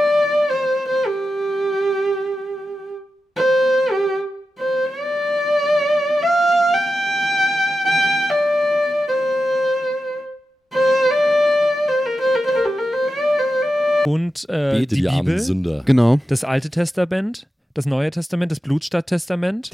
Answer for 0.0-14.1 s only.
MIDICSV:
0, 0, Header, 1, 2, 480
1, 0, Start_track
1, 0, Tempo, 500000
1, 13489, End_track
2, 0, Start_track
2, 0, Title_t, "Horsehead fiddle"
2, 0, Program_c, 0, 110
2, 0, Note_on_c, 0, 74, 92
2, 482, Note_on_c, 0, 72, 73
2, 496, Note_off_c, 0, 74, 0
2, 842, Note_off_c, 0, 72, 0
2, 849, Note_on_c, 0, 72, 75
2, 1017, Note_on_c, 0, 67, 76
2, 1032, Note_off_c, 0, 72, 0
2, 2778, Note_off_c, 0, 67, 0
2, 3232, Note_on_c, 0, 72, 80
2, 3756, Note_on_c, 0, 67, 69
2, 3770, Note_off_c, 0, 72, 0
2, 4005, Note_off_c, 0, 67, 0
2, 4400, Note_on_c, 0, 72, 66
2, 4662, Note_on_c, 0, 74, 84
2, 4677, Note_off_c, 0, 72, 0
2, 5977, Note_on_c, 0, 77, 86
2, 5991, Note_off_c, 0, 74, 0
2, 6472, Note_on_c, 0, 79, 85
2, 6487, Note_off_c, 0, 77, 0
2, 7531, Note_off_c, 0, 79, 0
2, 7537, Note_on_c, 0, 79, 97
2, 7972, Note_on_c, 0, 74, 82
2, 7987, Note_off_c, 0, 79, 0
2, 8708, Note_off_c, 0, 74, 0
2, 8722, Note_on_c, 0, 72, 78
2, 9782, Note_off_c, 0, 72, 0
2, 10307, Note_on_c, 0, 72, 91
2, 10664, Note_on_c, 0, 74, 87
2, 10679, Note_off_c, 0, 72, 0
2, 11407, Note_on_c, 0, 72, 71
2, 11421, Note_off_c, 0, 74, 0
2, 11575, Note_on_c, 0, 70, 75
2, 11590, Note_off_c, 0, 72, 0
2, 11707, Note_off_c, 0, 70, 0
2, 11723, Note_on_c, 0, 72, 80
2, 11857, Note_on_c, 0, 70, 69
2, 11871, Note_off_c, 0, 72, 0
2, 11950, Note_off_c, 0, 70, 0
2, 11956, Note_on_c, 0, 72, 76
2, 12023, Note_off_c, 0, 72, 0
2, 12027, Note_on_c, 0, 72, 55
2, 12049, Note_on_c, 0, 70, 75
2, 12064, Note_off_c, 0, 72, 0
2, 12145, Note_on_c, 0, 67, 70
2, 12159, Note_off_c, 0, 70, 0
2, 12270, Note_on_c, 0, 70, 71
2, 12284, Note_off_c, 0, 67, 0
2, 12413, Note_on_c, 0, 72, 77
2, 12428, Note_off_c, 0, 70, 0
2, 12555, Note_on_c, 0, 74, 81
2, 12569, Note_off_c, 0, 72, 0
2, 12851, Note_on_c, 0, 72, 71
2, 12865, Note_off_c, 0, 74, 0
2, 13072, Note_on_c, 0, 74, 83
2, 13087, Note_off_c, 0, 72, 0
2, 13489, Note_off_c, 0, 74, 0
2, 13489, End_track
0, 0, End_of_file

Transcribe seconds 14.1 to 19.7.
und äh, Bete die die, armen Bibel, Sünder. Genau. das Alte Testament, das Neue Testament, das Blutstadttestament